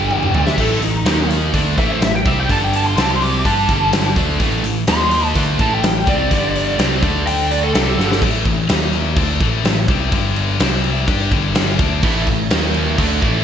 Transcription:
Already playing: picked electric bass G1, distorted electric guitar G2 D3 G3, lead electric guitar G5
0.11 high tom
0.23 mid tom
0.33 picked electric bass D2, distorted electric guitar D3 A3 D4, mid tom
0.47 lead electric guitar E5, snare
0.58 picked electric bass A1, distorted electric guitar A2 E3 A3, lead electric guitar A4, kick, crash
0.80 picked electric bass A1, distorted electric guitar A2 E3, lead electric guitar D#4, open hi-hat
1.05 picked electric bass D#2, distorted electric guitar D#3 A#3 D#4, snare, open hi-hat
1.30 snare, open hi-hat
1.54 picked electric bass D2, distorted electric guitar D3 A3 D4, kick, open hi-hat
1.77 picked electric bass A1, distorted electric guitar A2 E3 A3, lead electric guitar E5, kick, open hi-hat
1.91 lead electric guitar C5
2.01 picked electric bass A1, distorted electric guitar A2 E3, lead electric guitar E5, snare, open hi-hat
2.15 lead electric guitar G5
2.25 picked electric bass C2, distorted electric guitar C3 G3 C4, lead electric guitar E5, kick, open hi-hat
2.40 lead electric guitar G5
2.49 picked electric bass G1, distorted electric guitar G2 D3 G3, lead electric guitar A5, kick, open hi-hat
2.64 lead electric guitar G5
2.73 lead electric guitar A5, open hi-hat
2.86 lead electric guitar C6
2.97 picked electric bass C2, distorted electric guitar C3 G3 C4, lead electric guitar A5, snare, open hi-hat
3.11 lead electric guitar C6
3.22 lead electric guitar D6, open hi-hat
3.45 picked electric bass G2, distorted electric guitar G3 D4 G4, lead electric guitar A5, kick, open hi-hat
3.69 picked electric bass G1, distorted electric guitar G2 D3 G3, kick, open hi-hat
3.93 snare, open hi-hat
4.16 picked electric bass D2, distorted electric guitar D3 A3 D4, kick, open hi-hat
4.39 picked electric bass A1, distorted electric guitar A2 E3 A3, kick, open hi-hat
4.64 picked electric bass A1, distorted electric guitar A2 E3, open hi-hat
4.87 picked electric bass D#2, distorted electric guitar D#3 A#3 D#4, lead electric guitar C6, snare, open hi-hat
5.11 open hi-hat
5.35 picked electric bass D2, distorted electric guitar D3 A3 D4, kick, open hi-hat
5.59 picked electric bass A1, distorted electric guitar A2 E3 A3, lead electric guitar A5, kick, open hi-hat
5.74 lead electric guitar G5
5.82 picked electric bass A1, distorted electric guitar A2 E3, snare, open hi-hat
6.06 picked electric bass C2, distorted electric guitar C3 G3 C4, lead electric guitar D5, kick, open hi-hat
6.30 picked electric bass G1, distorted electric guitar G2 D3 G3, kick, open hi-hat
6.55 open hi-hat
6.78 picked electric bass C2, distorted electric guitar C3 G3 C4, snare, open hi-hat
7.03 picked electric bass D2, distorted electric guitar D3 A3 D4, kick, snare, open hi-hat
7.27 lead electric guitar G5, open hi-hat
7.51 lead electric guitar D5, open hi-hat
7.63 lead electric guitar A4
7.74 picked electric bass C2, distorted electric guitar C3 G3 C4, lead electric guitar A4, snare, open hi-hat
7.98 picked electric bass G1, distorted electric guitar G2 D3 G3, snare
8.12 snare
8.22 picked electric bass A1, distorted electric guitar A2 E3 A3, kick, crash
8.45 picked electric bass A1, distorted electric guitar A2 E3, kick, crash
8.69 picked electric bass D#2, distorted electric guitar D#3 A#3 D#4, snare, crash
8.93 snare, crash
9.16 picked electric bass D2, distorted electric guitar D3 A3 D4, kick, crash
9.40 picked electric bass A1, distorted electric guitar A2 E3 A3, kick, crash
9.65 picked electric bass A1, distorted electric guitar A2 E3, snare, crash
9.88 picked electric bass C2, distorted electric guitar C3 G3 C4, kick, crash
10.12 picked electric bass G1, distorted electric guitar G2 D3 G3, kick, crash
10.36 crash
10.60 picked electric bass C2, distorted electric guitar C3 G3 C4, snare, crash
10.84 crash
11.08 picked electric bass G2, distorted electric guitar G3 D4 G4, kick, crash
11.31 picked electric bass G1, distorted electric guitar G2 D3 G3, kick, crash
11.55 snare, crash
11.79 picked electric bass D2, distorted electric guitar D3 A3 D4, kick, crash
12.03 picked electric bass A1, distorted electric guitar A2 E3 A3, kick, crash
12.27 picked electric bass A1, distorted electric guitar A2 E3, kick, crash
12.50 picked electric bass D#2, distorted electric guitar D#3 A#3 D#4, snare, crash
12.74 crash
12.98 picked electric bass D2, distorted electric guitar D3 A3 D4, kick, crash
13.22 picked electric bass A1, distorted electric guitar A2 E3 A3, kick, crash

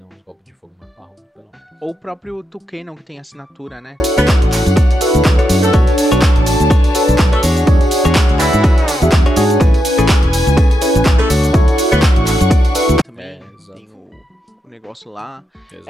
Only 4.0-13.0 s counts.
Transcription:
Already playing: string section D4 C#5 F#5, tine electric piano E4 F#4 A4 C#5
4.04 open hi-hat, tambourine, shaker
4.17 fingered electric bass D2, horn section B3 B4, clean electric guitar D4 F#4 A4 C#5, closed hi-hat, tambourine, shaker
4.28 kick, clap, closed hi-hat, tambourine, shaker
4.42 fingered electric bass A1, closed hi-hat
4.53 clap, open hi-hat, tambourine, shaker
4.66 fingered electric bass F#2, closed hi-hat, tambourine, shaker
4.76 clean electric guitar D4 F#4 A4 C#5, kick, closed hi-hat, tambourine, shaker
4.91 closed hi-hat, tambourine
5.00 tine electric piano E4 F#4 A4 B4, open hi-hat, tambourine, shaker
5.14 fingered electric bass D2, closed hi-hat, tambourine, shaker
5.25 kick, clap, closed hi-hat, tambourine, shaker
5.39 clean electric guitar D4 F#4 A4 C#5, closed hi-hat
5.49 fingered electric bass F#2, open hi-hat, tambourine, shaker
5.63 horn section A3 A4, closed hi-hat, tambourine, shaker
5.73 fingered electric bass B1, tine electric piano D4 F#4 A4 C#5, clean electric guitar D4 A4 B4 C#5, string section A5, kick, closed hi-hat, tambourine, shaker
5.87 closed hi-hat, tambourine
5.98 open hi-hat, tambourine, shaker
6.11 fingered electric bass B1, clean electric guitar D4 A4 B4 C#5, closed hi-hat, tambourine, shaker
6.22 kick, clap, closed hi-hat, tambourine, shaker
6.36 fingered electric bass A1, closed hi-hat
6.46 open hi-hat, tambourine, shaker
6.60 fingered electric bass D2, closed hi-hat, tambourine, shaker
6.70 clean electric guitar D4 A4 B4 C#5, kick, closed hi-hat, tambourine, shaker
6.84 closed hi-hat, tambourine
6.95 tine electric piano D4 F#4 A4 B4, open hi-hat, tambourine, shaker
7.08 fingered electric bass B1, closed hi-hat, tambourine, shaker
7.19 fingered electric bass B1, kick, clap, closed hi-hat, tambourine, shaker
7.32 horn section A3 A4, clean electric guitar D4 A4 B4 C#5, closed hi-hat
7.43 fingered electric bass E2, clean electric guitar D4 F#4 G#4 C#5, string section G#4 F#5, open hi-hat, tambourine, shaker
7.57 closed hi-hat, tambourine, shaker
7.66 fingered electric bass E2, tine electric piano D4 F#4 G#4 C#5, kick, closed hi-hat, tambourine, shaker
7.81 closed hi-hat, tambourine
7.91 open hi-hat, tambourine, shaker
8.05 fingered electric bass E2, clean electric guitar D4 F#4 G#4 C#5, closed hi-hat, shaker
8.15 kick, clap, closed hi-hat, shaker
8.29 fingered electric bass D2, closed hi-hat
8.39 horn section E3 E4, clap, open hi-hat, tambourine, shaker
8.53 fingered electric bass G#2, closed hi-hat, tambourine, shaker
8.64 clean electric guitar D4 F#4 G#4 C#5, kick, closed hi-hat, tambourine, shaker
8.78 closed hi-hat, tambourine
8.88 open hi-hat, tambourine, shaker
9.02 fingered electric bass E2, tine electric piano D4 F#4 G#4 E5, closed hi-hat, tambourine, shaker
9.12 fingered electric bass E2, kick, clap, closed hi-hat, tambourine, shaker
9.26 clean electric guitar D4 F#4 G#4 C#5, closed hi-hat
9.36 fingered electric bass G#2, tine electric piano D4 F#4 G#4 C#5, open hi-hat, tambourine, shaker
9.50 closed hi-hat, tambourine, shaker
9.60 fingered electric bass A1, clean electric guitar C#4 G#4 A4 B4, tine electric piano C#4 E4 B4 G#5, string section C#4 B4 G#5, kick, closed hi-hat, tambourine, shaker
9.74 closed hi-hat, tambourine
9.85 open hi-hat, tambourine, shaker
9.98 fingered electric bass A1, clean electric guitar C#4 G#4 A4 B4, closed hi-hat, tambourine, shaker
10.09 kick, clap, closed hi-hat, tambourine, shaker
10.23 fingered electric bass E1, closed hi-hat
10.33 open hi-hat, tambourine, shaker
10.47 fingered electric bass C#2, closed hi-hat, tambourine, shaker
10.57 clean electric guitar C#4 G#4 A4 B4, kick, closed hi-hat, tambourine, shaker
10.71 closed hi-hat, tambourine
10.81 tine electric piano C#4 E4 B4 G#5, open hi-hat, tambourine, shaker
10.95 fingered electric bass A1, closed hi-hat, tambourine, shaker
11.06 kick, clap, closed hi-hat, tambourine, shaker
11.19 horn section A3 A4, clean electric guitar C#4 G#4 A4 B4, closed hi-hat
11.30 fingered electric bass D2, string section D4 F#5 C#6, clean electric guitar D4 F#4 A4 C#5, open hi-hat, tambourine, shaker
11.44 closed hi-hat, tambourine, shaker
11.53 fingered electric bass D2, tine electric piano E4 F#4 A4 C#5, kick, closed hi-hat, tambourine, shaker
11.68 closed hi-hat, tambourine
11.78 open hi-hat, tambourine, shaker
11.92 fingered electric bass D2, horn section B3 B4, clean electric guitar D4 F#4 A4 C#5, closed hi-hat, tambourine, shaker
12.02 kick, clap, closed hi-hat, tambourine, shaker
12.16 fingered electric bass A1, closed hi-hat
12.26 clap, open hi-hat, tambourine, shaker
12.41 fingered electric bass F#2, closed hi-hat, tambourine, shaker
12.50 clean electric guitar D4 F#4 A4 D5, kick, closed hi-hat, tambourine, shaker
12.65 closed hi-hat, tambourine
12.74 tine electric piano E4 F#4 A4 B4, open hi-hat, tambourine, shaker
12.88 fingered electric bass D2, closed hi-hat, tambourine, shaker

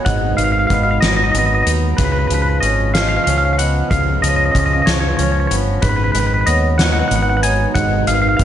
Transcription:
Already playing: clean electric guitar F#3 B3 D#4, ambient pad G#3 D#4 F#4 B4
0.05 fingered electric bass G#1, clean electric guitar G#2 F#5, vibraphone D#5, kick, closed hi-hat
0.37 fingered electric bass G#1, clean electric guitar D#3 F5, vibraphone B4, closed hi-hat
0.44 clean electric guitar F5
0.52 clean electric guitar F5
0.59 clean electric guitar F5
0.67 fingered electric bass G#1, clean electric guitar B3 F5, vibraphone D#5, kick, closed hi-hat
0.74 clean electric guitar F5
0.83 clean electric guitar F5
0.91 clean electric guitar F5
1.01 fingered electric bass G#1, clean electric guitar F#3 D#5, snare, closed hi-hat
1.08 clean electric guitar D#5
1.16 clean electric guitar D#5
1.24 clean electric guitar D#5
1.32 fingered electric bass G#1, clean electric guitar B3 D#5, vibraphone B4, closed hi-hat
1.39 clean electric guitar D#5
1.46 clean electric guitar D#5
1.55 clean electric guitar D#5
1.63 fingered electric bass D#2, clean electric guitar D#4 D#5
1.67 closed hi-hat
1.97 fingered electric bass C#2, ambient pad C#3 F3 C#4 B4, clean electric guitar C#3 B4, vibraphone B4, kick, closed hi-hat
2.04 clean electric guitar B4
2.12 clean electric guitar B4
2.19 clean electric guitar B4
2.27 fingered electric bass C#2, clean electric guitar F3 B4, closed hi-hat
2.34 clean electric guitar B4
2.42 clean electric guitar B4
2.50 clean electric guitar B4
2.60 fingered electric bass G#1, clean electric guitar C#4 D#5, vibraphone C#5, closed hi-hat
2.94 clean electric guitar F3 F5, vibraphone D#5, snare, closed hi-hat
3.02 clean electric guitar F5
3.08 clean electric guitar F5
3.17 clean electric guitar F5
3.24 fingered electric bass C#2, clean electric guitar C#4 F5, vibraphone C#5, closed hi-hat
3.30 clean electric guitar F5
3.38 clean electric guitar F5
3.45 clean electric guitar F5
3.53 clean electric guitar F5
3.58 clean electric guitar B3 F#5, vibraphone D#5, closed hi-hat
3.90 fingered electric bass C#2, clean electric guitar C#3 F5, kick, closed hi-hat
4.22 fingered electric bass C#2, clean electric guitar F3 D#5, vibraphone C#5, closed hi-hat
4.29 clean electric guitar D#5
4.36 clean electric guitar D#5
4.46 clean electric guitar D#5
4.51 fingered electric bass C#2, clean electric guitar C#4 D#5, kick, closed hi-hat
4.59 clean electric guitar D#5
4.66 clean electric guitar D#5
4.73 clean electric guitar D#5
4.82 clean electric guitar D#5
4.86 fingered electric bass C#2, clean electric guitar F3 C#5, snare, closed hi-hat
4.94 clean electric guitar C#5
5.00 clean electric guitar C#5
5.08 clean electric guitar C#5
5.17 fingered electric bass C#2, clean electric guitar C#4 C#5, vibraphone C#5, closed hi-hat
5.23 clean electric guitar C#5
5.32 clean electric guitar C#5
5.40 clean electric guitar C#5
5.47 fingered electric bass G1, clean electric guitar B3 C#5, closed hi-hat
5.82 fingered electric bass G#1, clean electric guitar G#2 B4, ambient pad G#3 D#4 F#4, vibraphone B4, kick, closed hi-hat
5.89 clean electric guitar B4
5.96 clean electric guitar B4
6.04 clean electric guitar B4
6.12 fingered electric bass G#1, clean electric guitar D#3 B4, closed hi-hat
6.20 clean electric guitar B4
6.27 clean electric guitar B4
6.34 clean electric guitar B4
6.41 clean electric guitar B4
6.46 fingered electric bass D#2, clean electric guitar B3 D#5, vibraphone C#5, closed hi-hat
6.78 clean electric guitar F#3 F#5, snare, closed hi-hat
6.84 clean electric guitar F#5
6.92 clean electric guitar F#5
6.99 clean electric guitar F#5
7.08 fingered electric bass G#1, clean electric guitar B3 F#5, vibraphone B4, closed hi-hat
7.16 clean electric guitar F#5
7.23 clean electric guitar F#5
7.29 clean electric guitar F#5
7.37 clean electric guitar F#5
7.43 clean electric guitar D#4 G#5, vibraphone C#5, closed hi-hat
7.75 fingered electric bass G#1, clean electric guitar G#2 F#5, vibraphone D#5, kick, closed hi-hat
8.07 fingered electric bass G#1, clean electric guitar D#3 F5, vibraphone B4, closed hi-hat
8.14 clean electric guitar F5
8.22 clean electric guitar F5
8.29 clean electric guitar F5
8.37 fingered electric bass G#1, clean electric guitar B3 F5, vibraphone D#5, kick, closed hi-hat

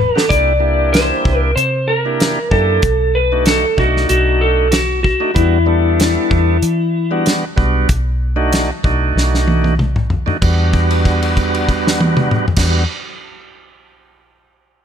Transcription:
Already playing: electric slide guitar B4
0.15 tonewheel organ B3 D4 F#4 G4, electric slide guitar A4, snare
0.29 fingered electric bass C2, tonewheel organ A#3 D4 E4 G4, electric slide guitar D5, kick, closed hi-hat
0.59 tonewheel organ A#3 D4 E4 G4
0.93 electric slide guitar C5, snare, closed hi-hat
1.25 fingered electric bass C2, kick
1.38 electric slide guitar A#4
1.56 fingered electric bass C3, electric slide guitar C5, closed hi-hat
1.88 electric slide guitar A#4
2.05 tonewheel organ A#3 D4 E4 G4
2.20 snare, closed hi-hat
2.51 fingered electric bass F#2, tonewheel organ A#3 D4 E4 G4, electric slide guitar A4, kick
2.82 fingered electric bass B1, kick, closed hi-hat
3.15 electric slide guitar B4
3.32 tonewheel organ A3 D4 D#4 F#4
3.46 electric slide guitar A4, snare, closed hi-hat
3.77 fingered electric bass B1, tonewheel organ A3 D4 D#4 F#4, electric slide guitar F#4, kick
3.97 snare
4.09 fingered electric bass B1, electric slide guitar F#4, closed hi-hat
4.41 electric slide guitar A4
4.71 electric slide guitar F#4, snare, closed hi-hat
5.03 electric slide guitar F#4, kick
5.20 tonewheel organ A3 D4 D#4 F#4
5.34 fingered electric bass E2, tonewheel organ G3 B3 D4 F#4, electric slide guitar E4, kick, closed hi-hat
5.66 tonewheel organ G3 B3 D4 A4
6.00 snare, closed hi-hat
6.31 fingered electric bass E2, kick
6.62 fingered electric bass E3, closed hi-hat
7.11 tonewheel organ G3 B3 D4 F#4
7.26 snare, closed hi-hat
7.56 fingered electric bass B1, tonewheel organ G3 B3 D4 F#4, kick
7.89 fingered electric bass B1, kick, closed hi-hat
8.36 tonewheel organ A3 D4 D#4 F#4
8.53 snare, closed hi-hat
8.84 fingered electric bass B1, tonewheel organ A3 D4 D#4 F#4, kick
9.16 fingered electric bass B1, snare
9.34 snare
9.48 high tom
9.64 high tom
9.79 mid tom
9.96 mid tom
10.10 floor tom
10.26 tonewheel organ A3 D4 D#4 F#4, floor tom
10.42 fingered electric bass E2, tonewheel organ G3 B3 D4 F#4, kick, crash
10.73 kick, crash
10.91 crash
11.05 kick, crash
11.22 crash
11.37 kick, crash
11.55 crash
11.69 kick, crash
11.87 snare
12.01 high tom
12.17 mid tom
12.31 mid tom
12.48 floor tom
12.56 fingered electric bass E2, tonewheel organ G3 B3 D4 F#4, kick, snare, crash

